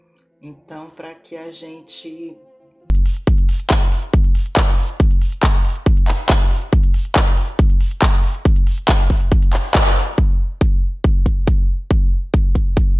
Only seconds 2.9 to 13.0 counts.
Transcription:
2.95 closed hi-hat soft
3.06 open hi-hat loud
3.17 closed hi-hat soft
3.27 kick loud
3.27 closed hi-hat medium
3.38 closed hi-hat soft
3.49 open hi-hat loud
3.60 closed hi-hat soft
3.70 kick loud
3.70 clap loud
3.70 closed hi-hat medium
3.81 closed hi-hat soft
3.92 open hi-hat loud
4.03 closed hi-hat soft
4.14 kick loud
4.14 closed hi-hat medium
4.24 closed hi-hat soft
4.35 open hi-hat loud
4.46 closed hi-hat soft
4.57 kick loud
4.57 clap loud
4.57 closed hi-hat medium
4.68 closed hi-hat soft
4.78 open hi-hat loud
4.89 closed hi-hat soft
5.00 kick loud
5.00 closed hi-hat medium
5.11 closed hi-hat soft
5.22 open hi-hat medium
5.32 closed hi-hat soft
5.43 kick loud
5.43 clap loud
5.43 closed hi-hat medium
5.54 closed hi-hat soft
5.65 open hi-hat medium
5.75 closed hi-hat soft
5.86 kick loud
5.86 closed hi-hat medium
5.97 closed hi-hat soft
6.08 clap medium
6.08 open hi-hat loud
6.19 closed hi-hat soft
6.29 kick loud
6.29 clap loud
6.29 closed hi-hat medium
6.40 closed hi-hat soft
6.51 open hi-hat loud
6.62 closed hi-hat soft
6.73 kick loud
6.73 closed hi-hat medium
6.83 closed hi-hat soft
6.94 open hi-hat medium
7.05 closed hi-hat soft
7.16 kick loud
7.16 clap loud
7.16 closed hi-hat medium
7.27 closed hi-hat soft
7.37 open hi-hat medium
7.48 closed hi-hat soft
7.59 kick loud
7.59 closed hi-hat medium
7.70 closed hi-hat soft
7.81 open hi-hat medium
7.91 closed hi-hat soft
8.02 kick loud
8.02 clap loud
8.02 closed hi-hat medium
8.13 closed hi-hat soft
8.24 open hi-hat loud
8.35 closed hi-hat soft
8.45 kick loud
8.45 closed hi-hat medium
8.56 closed hi-hat soft
8.67 open hi-hat medium
8.78 closed hi-hat soft
8.89 kick loud
8.89 clap loud
8.89 closed hi-hat medium
8.99 closed hi-hat soft
9.10 kick medium
9.10 open hi-hat loud
9.21 closed hi-hat soft
9.32 kick loud
9.32 closed hi-hat medium
9.42 closed hi-hat soft
9.53 clap medium
9.53 open hi-hat medium
9.64 open hi-hat medium
9.75 kick loud
9.75 clap loud
9.75 closed hi-hat medium
9.86 closed hi-hat soft
9.96 open hi-hat loud
10.07 closed hi-hat soft
10.18 kick loud
10.61 kick loud
11.04 kick loud
11.26 kick medium
11.47 kick loud
11.91 kick loud
12.34 kick loud
12.55 kick medium
12.77 kick loud

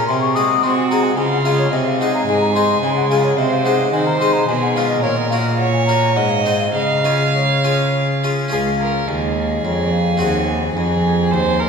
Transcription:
0.00 0.12 A#4 medium
0.07 0.59 C3 soft
0.07 0.63 C3 medium
0.07 0.64 G#4 medium
0.07 0.21 C6 medium
0.21 0.37 C#6 medium
0.35 0.75 G#3 soft
0.35 0.75 F#4 soft
0.35 0.76 G#4 soft
0.35 0.65 D#6 medium
0.63 1.14 C4 soft
0.63 1.17 C4 medium
0.63 1.17 F#4 medium
0.63 0.76 C6 medium
0.77 0.89 G#5 medium
0.90 1.10 G#3 soft
0.90 1.11 F#4 soft
0.90 1.11 G#4 soft
0.90 1.05 A#5 medium
1.04 1.16 F#5 medium
1.16 1.71 C#3 medium
1.16 1.68 C#3 soft
1.16 1.73 F4 medium
1.16 1.22 G#5 medium
1.32 1.38 F#5 medium
1.45 1.65 G#3 soft
1.45 1.65 F4 soft
1.45 1.65 G#4 soft
1.45 1.51 F5 medium
1.59 1.71 C#5 medium
1.71 2.27 C3 medium
1.71 2.24 C3 soft
1.71 3.38 G#4 medium
1.71 1.77 D#5 medium
1.86 2.01 F5 medium
2.00 2.40 G#3 soft
2.00 2.41 D#4 soft
2.00 2.41 G#4 soft
2.00 2.13 F#5 medium
2.14 2.27 A#5 medium
2.27 2.81 G#2 medium
2.27 2.79 G#2 soft
2.27 2.40 G#5 medium
2.41 2.54 A#5 medium
2.55 2.75 G#3 soft
2.55 2.76 D#4 soft
2.55 2.76 G#4 soft
2.55 2.81 C6 medium
2.81 3.36 C#3 medium
2.81 3.34 C#3 soft
2.81 2.95 G#5 medium
2.96 3.09 F#5 medium
3.09 3.30 G#3 soft
3.09 3.31 F4 soft
3.09 3.31 G#4 soft
3.09 3.26 F5 medium
3.24 3.39 C#5 medium
3.37 3.92 C3 medium
3.37 3.89 C3 soft
3.37 3.92 C5 medium
3.37 3.51 D#5 medium
3.51 3.66 F5 medium
3.64 4.05 G#3 soft
3.64 4.06 D#4 soft
3.64 4.06 G#4 soft
3.64 3.91 F#5 medium
3.92 4.47 D#3 medium
3.92 4.45 D#3 soft
3.92 4.47 C5 medium
3.92 4.08 G#5 medium
4.07 4.19 A#5 medium
4.20 4.41 G#3 soft
4.20 4.41 D#4 soft
4.20 4.42 G#4 soft
4.20 4.34 C6 medium
4.33 4.47 A#5 medium
4.47 5.03 B2 medium
4.47 5.00 B2 medium
4.47 5.03 G#4 medium
4.47 4.53 G#5 medium
4.62 4.77 F#5 medium
4.75 4.96 G#3 soft
4.75 4.97 C#4 soft
4.75 4.97 F4 soft
4.75 4.88 F5 medium
4.89 5.04 D#5 medium
5.03 6.18 A#2 medium
5.03 6.13 A#2 soft
5.03 5.58 A#4 medium
5.03 5.18 C#5 medium
5.17 5.29 D#5 medium
5.30 5.73 A#3 soft
5.30 5.73 C#4 soft
5.30 5.73 F#4 soft
5.30 5.36 F5 medium
5.58 6.18 C#5 medium
5.58 5.72 F#5 medium
5.73 5.86 G#5 medium
5.86 6.09 A#3 soft
5.86 6.09 C#4 soft
5.86 6.09 F#4 soft
5.86 6.15 A#5 medium
6.15 6.71 G#2 medium
6.15 6.75 G#2 medium
6.15 6.75 D#5 medium
6.15 6.32 F#5 medium
6.30 6.45 F5 medium
6.45 6.67 C4 soft
6.45 6.67 D#4 soft
6.45 6.67 G#4 soft
6.45 6.60 D#5 medium
6.60 6.66 F5 medium
6.74 8.27 C#3 soft
6.74 8.29 C#3 medium
6.74 7.12 D#5 medium
6.74 8.21 F5 medium
7.04 7.47 C#4 soft
7.04 7.47 F4 soft
7.04 7.47 G#4 soft
7.34 8.19 C#5 medium
7.64 8.07 C#4 soft
7.64 8.07 F4 soft
7.64 8.07 G#4 soft
8.24 8.44 C#4 soft
8.24 8.45 F4 soft
8.24 8.45 G#4 soft
8.48 9.05 C#2 medium
8.48 10.15 C#4 soft
8.48 10.16 F4 soft
8.48 10.16 G#4 soft
8.48 9.09 F5 medium
8.53 9.05 C#2 soft
8.53 8.61 G#4 medium
8.81 9.09 A#4 medium
9.07 9.61 D#2 medium
9.07 9.64 D#2 medium
9.07 10.75 G#4 medium
9.07 9.65 D#5 medium
9.64 10.17 F2 medium
9.64 10.20 F2 medium
9.64 9.93 C#5 medium
9.92 10.21 F5 medium
10.17 11.68 C4 soft
10.17 11.68 F#4 soft
10.17 11.68 G#4 soft
10.17 10.50 F#5 medium
10.21 10.76 D#2 medium
10.21 10.73 D#2 medium
10.49 10.74 G#5 medium
10.75 11.34 F2 medium
10.75 11.29 F2 medium
10.75 11.33 G#4 medium
10.75 11.68 G#5 medium
11.31 11.68 D#2 medium
11.31 11.61 C5 medium
11.59 11.68 A#4 medium

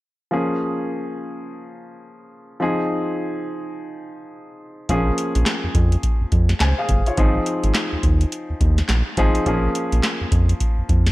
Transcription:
0.31 2.56 F3 medium
0.31 2.56 A#3 medium
0.31 2.57 C#4 medium
0.31 2.57 G#4 medium
2.60 4.85 F3 medium
2.60 4.85 C4 medium
2.60 4.86 D#4 medium
2.60 4.86 G#4 medium
4.89 5.11 A#1 loud
4.89 5.95 F3 medium
4.89 5.96 A#3 medium
4.89 5.96 C#4 medium
4.89 5.96 G#4 medium
4.89 kick loud
4.89 closed hi-hat medium
5.18 closed hi-hat medium
5.35 5.44 A#1 medium
5.35 closed hi-hat medium
5.46 snare loud
5.46 clap loud
5.46 closed hi-hat medium
5.64 5.68 F2 soft
5.75 5.96 F2 medium
5.75 kick medium
5.75 closed hi-hat medium
5.92 closed hi-hat medium
6.03 kick medium
6.03 closed hi-hat medium
6.21 6.25 F2 soft
6.32 6.54 F2 medium
6.32 kick medium
6.32 closed hi-hat medium
6.49 snare medium
6.49 closed hi-hat medium
6.60 6.74 C#2 medium
6.60 6.78 C5 medium
6.60 6.77 G#5 medium
6.60 snare loud
6.60 clap medium
6.60 closed hi-hat medium
6.79 7.06 G#4 medium
6.79 7.05 F5 medium
6.89 7.02 G1 loud
6.89 kick medium
6.89 closed hi-hat medium
7.06 7.34 F4 medium
7.06 7.34 C#5 medium
7.06 closed hi-hat medium
7.17 7.39 G#1 loud
7.17 8.24 F3 medium
7.17 8.24 C4 medium
7.17 8.24 D#4 medium
7.17 8.24 G#4 medium
7.17 kick loud
7.17 closed hi-hat medium
7.46 closed hi-hat medium
7.64 7.72 G#1 loud
7.64 closed hi-hat medium
7.75 snare loud
7.75 clap loud
7.75 closed hi-hat medium
7.92 7.97 D#2 medium
8.03 8.25 D#2 medium
8.03 kick medium
8.03 closed hi-hat medium
8.21 closed hi-hat medium
8.32 closed hi-hat medium
8.50 8.54 D#2 soft
8.61 8.82 D#2 medium
8.61 kick medium
8.61 closed hi-hat medium
8.78 snare medium
8.78 closed hi-hat medium
8.89 9.02 A#1 medium
8.89 snare loud
8.89 clap medium
8.89 closed hi-hat medium
9.17 9.31 G#1 medium
9.17 9.44 F3 medium
9.17 9.44 C4 medium
9.17 9.45 D#4 medium
9.17 9.45 G#4 loud
9.17 kick medium
9.17 closed hi-hat medium
9.35 closed hi-hat medium
9.46 9.68 A#1 loud
9.46 10.52 F3 medium
9.46 10.53 A#3 medium
9.46 10.53 C#4 medium
9.46 10.53 G#4 medium
9.46 kick loud
9.46 closed hi-hat medium
9.75 closed hi-hat medium
9.92 10.01 A#1 medium
9.92 closed hi-hat medium
10.03 snare loud
10.03 clap loud
10.03 closed hi-hat medium
10.21 10.25 F2 soft
10.32 10.54 F2 medium
10.32 kick medium
10.32 closed hi-hat medium
10.49 closed hi-hat medium
10.60 kick medium
10.60 closed hi-hat medium
10.78 10.83 F2 medium
10.89 11.11 F2 medium
10.89 kick medium
10.89 closed hi-hat medium
11.07 snare medium
11.07 closed hi-hat medium

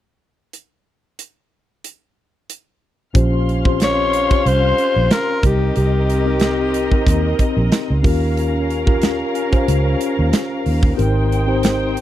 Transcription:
0.53 closed hi-hat soft
1.19 closed hi-hat medium
1.84 closed hi-hat medium
2.50 closed hi-hat medium
3.14 4.26 A#1 medium
3.14 3.49 C#4 medium
3.14 5.41 C#4 medium
3.14 3.49 F4 medium
3.14 3.50 G4 medium
3.14 3.50 C5 medium
3.14 5.41 F5 medium
3.14 5.40 C6 medium
3.14 kick loud
3.14 closed hi-hat medium
3.49 closed hi-hat soft
3.65 3.71 C4 medium
3.65 4.10 F4 medium
3.65 4.11 G4 medium
3.65 4.11 C5 medium
3.65 kick medium
3.71 4.13 C#4 medium
3.80 4.50 C#5 loud
3.80 snare medium
3.80 closed hi-hat medium
4.13 closed hi-hat medium
4.29 5.21 C#4 medium
4.29 5.22 F4 medium
4.29 5.22 G4 medium
4.29 5.22 C5 medium
4.29 kick medium
4.29 closed hi-hat soft
4.46 4.71 C2 medium
4.46 5.14 C5 loud
4.46 closed hi-hat medium
4.78 closed hi-hat medium
4.96 5.08 A#1 medium
5.11 5.44 A#4 medium
5.11 snare loud
5.11 closed hi-hat medium
5.43 5.69 C2 medium
5.43 6.08 C4 medium
5.43 8.00 C4 medium
5.43 6.08 D#4 medium
5.43 6.09 G4 medium
5.43 5.75 G4 medium
5.43 8.01 A#4 medium
5.43 6.09 A#4 medium
5.43 8.00 D#5 medium
5.43 kick medium
5.43 closed hi-hat medium
5.76 6.88 C2 loud
5.76 7.68 G4 medium
5.76 closed hi-hat medium
6.10 closed hi-hat soft
6.25 6.71 C4 medium
6.25 6.71 D#4 medium
6.25 6.72 G4 medium
6.25 6.72 A#4 medium
6.40 snare medium
6.40 closed hi-hat medium
6.74 closed hi-hat medium
6.92 7.83 C4 medium
6.92 7.84 D#4 medium
6.92 7.84 G4 medium
6.92 7.84 A#4 medium
6.92 kick medium
7.07 7.33 D#2 medium
7.07 kick medium
7.07 closed hi-hat medium
7.39 kick medium
7.39 closed hi-hat medium
7.57 7.69 A#1 medium
7.72 snare loud
7.72 closed hi-hat medium
7.90 8.02 C#2 medium
8.03 9.22 D#2 medium
8.03 8.69 C#4 medium
8.03 10.94 C#4 medium
8.03 8.69 F4 medium
8.03 8.69 G4 medium
8.03 10.94 A#4 medium
8.03 8.70 A#4 medium
8.03 10.94 F5 medium
8.03 kick medium
8.03 open hi-hat medium
8.37 closed hi-hat medium
8.70 closed hi-hat soft
8.86 9.32 C#4 medium
8.86 9.32 F4 medium
8.86 9.32 G4 medium
8.86 9.32 A#4 medium
8.86 kick medium
9.02 snare medium
9.02 closed hi-hat medium
9.35 closed hi-hat medium
9.51 10.44 C#4 medium
9.51 10.44 F4 medium
9.51 10.44 G4 medium
9.51 10.44 C5 medium
9.51 kick medium
9.51 closed hi-hat soft
9.68 9.94 C#2 medium
9.68 closed hi-hat medium
10.01 closed hi-hat medium
10.19 10.30 D#2 medium
10.33 snare medium
10.33 closed hi-hat medium
10.66 10.92 D#2 medium
10.66 open hi-hat medium
10.83 kick medium
10.96 12.02 G#1 medium
10.96 11.32 C4 medium
10.96 11.32 D#4 medium
10.96 12.02 D#4 medium
10.96 11.33 G4 medium
10.96 11.33 A#4 medium
10.96 12.02 C5 medium
10.96 12.02 G5 medium
10.96 closed hi-hat medium
11.32 closed hi-hat soft
11.47 11.93 C4 medium
11.47 11.93 D#4 medium
11.47 11.93 G4 medium
11.47 11.94 C5 medium
11.63 snare medium
11.63 closed hi-hat medium
11.97 closed hi-hat medium

